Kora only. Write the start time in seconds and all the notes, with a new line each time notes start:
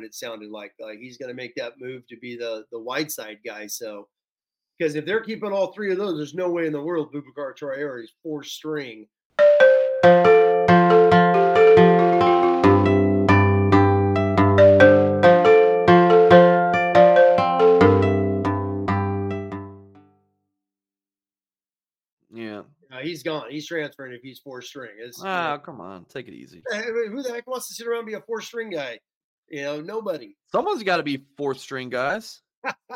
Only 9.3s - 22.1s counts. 10.04 F3
10.25 D5
10.68 F3 C5
11.11 F3 F4
11.55 D5
11.77 F3
12.21 C4
12.63 G2
12.85 E5
13.28 G2 D5
13.72 G2 G4
14.16 E5
14.37 G2
14.81 D3
15.24 F3
15.45 D5
15.88 F3 C5
16.31 F3 F4
16.73 D5
16.95 F3
17.38 C4
17.81 G2
18.02 E5
18.45 G2
18.88 G2 G4
19.31 E5
19.52 G2
19.95 D3